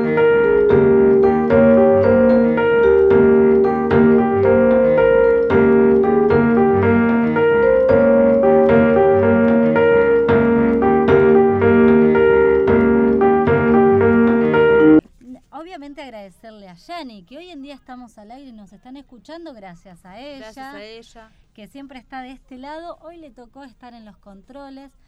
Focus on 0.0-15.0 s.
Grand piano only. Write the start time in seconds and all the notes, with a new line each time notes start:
0.17 A#4
0.70 A#3
1.24 G4
1.50 A#3
1.77 G4
2.04 A#3
2.57 A#4
3.11 A#3
3.64 G4
3.91 A#3
4.18 G4
4.45 A#3
4.98 A#4
5.51 A#3
6.04 G4
6.30 A#3
6.57 G4
6.83 A#3
7.36 A#4
7.89 A#3
8.43 G4
8.69 A#3
8.96 G4
9.23 A#3
9.76 A#4
10.28 A#3
10.82 G4
11.08 A#3
11.35 G4
11.61 A#3
12.15 A#4
12.67 A#3
13.21 G4
13.47 A#3
13.74 G4
14.01 A#3
14.53 A#4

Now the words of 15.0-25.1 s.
N- Obviamente agradecerle a Yani, que hoy en día estamos al aire y nos están escuchando gracias a ella. Gracias a ella. Que siempre está de este lado. Hoy le tocó estar en los controles.